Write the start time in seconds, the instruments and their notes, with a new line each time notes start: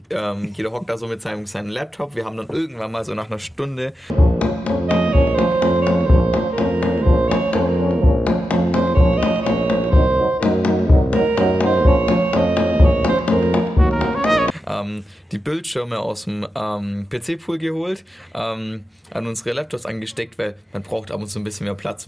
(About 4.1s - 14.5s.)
4.16 tuba A#1, euphonium F3, french horn C#4, davul low
4.41 euphonium F3, french horn C#4, davul high
4.65 tuba F2, euphonium F3, french horn C#4, davul high
4.88 euphonium F3, french horn C#4, alto saxophone D#5, davul high
5.06 davul high
5.13 tuba A#1, euphonium F3, french horn C#4, alto saxophone C#5, davul low
5.27 davul high
5.35 euphonium F3, french horn C#4, alto saxophone C5, davul high
5.51 davul high
5.62 tuba F2, euphonium F3, french horn C#4, davul high
5.76 davul high
5.82 alto saxophone C#5
5.87 euphonium F3, french horn C#4, davul high
5.92 alto saxophone C5 C#5
6.01 davul high
6.06 alto saxophone C5, davul low
6.10 tuba A#1, euphonium F3, french horn C#4
6.34 euphonium F3, french horn C#4, davul high
6.52 alto saxophone A#4
6.57 tuba F2, euphonium F3, french horn C#4, davul high
6.82 euphonium F3, french horn C#4, davul high
6.98 davul high
7.03 tuba A#1, euphonium F3, alto saxophone C5, davul low
7.09 french horn C#4
7.28 euphonium F3, alto saxophone C#5, davul high
7.34 french horn C#4
7.52 tuba F2, euphonium F3, alto saxophone A#4, davul high
7.57 french horn C#4
7.62 alto saxophone C5
7.68 alto saxophone A#4
7.77 euphonium F3
7.81 french horn C#4
7.91 davul high
8.00 euphonium F3, davul low
8.04 tuba A#1, french horn C#4
8.26 euphonium F3, french horn C#4, davul high
8.51 tuba F2, euphonium F3, french horn C#4, davul high
8.74 euphonium F3, french horn C#4, alto saxophone C5, davul high
8.87 davul high
8.95 alto saxophone C#5, davul low
8.99 tuba A#1, euphonium F3, french horn C#4
9.13 davul high
9.18 alto saxophone D#5
9.23 euphonium F3, french horn C#4, davul high
9.36 davul high
9.42 euphonium F3, alto saxophone C#5
9.46 tuba A#1, french horn C#4, davul high
9.69 euphonium F3, davul high
9.73 french horn C#4
9.84 davul high
9.91 euphonium F#3, alto saxophone C5, davul low
9.95 tuba C2, french horn D#4
10.18 euphonium F#3, french horn D#4
10.40 tuba F#2, euphonium F#3, french horn D#4, alto saxophone A#4, davul high
10.65 euphonium F#3, french horn D#4, davul high
10.79 davul high
10.89 tuba C2, euphonium F#3, french horn D#4, davul low
11.13 euphonium F#3, french horn D#4, alto saxophone A#4, davul high
11.37 tuba F#2, euphonium F#3, french horn D#4, davul high
11.61 euphonium F#3, french horn D#4, davul high
11.66 alto saxophone C5
11.74 davul high
11.85 tuba A#1, euphonium F3, french horn C#4, alto saxophone C#5, davul low
12.08 euphonium F3, french horn C#4, davul high
12.33 tuba F2, euphonium F3, french horn C#4, alto saxophone D#5, davul high
12.56 euphonium F3, french horn C#4, davul high
12.70 davul high
12.79 tuba A#1, euphonium F3, french horn C#4, davul low
12.85 alto saxophone C#5
13.04 euphonium F3, french horn C#4, davul high
13.09 alto saxophone C5
13.19 davul high
13.27 tuba F2, euphonium F3, french horn C#4, davul high
13.31 alto saxophone A#4
13.43 davul high
13.52 euphonium F3, french horn C#4, davul high
13.67 davul high
13.76 tuba D#2, trumpet F#4, davul low
13.81 alto saxophone F#3
13.91 trumpet A#4, davul high
13.95 alto saxophone A#3
13.99 euphonium F#3, french horn A#3, davul high
14.13 alto saxophone C#4, trumpet C#5, davul high
14.24 tuba A#1, alto saxophone D#4, trumpet D#5, davul high
14.38 alto saxophone C#4, trumpet C#5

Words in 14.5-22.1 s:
ähm, die Bildschirme aus dem ähm, PC-Pool geholt, ähm, an unsere Laptops angesteckt, weil man braucht ab und zu ein bisschen mehr Platz.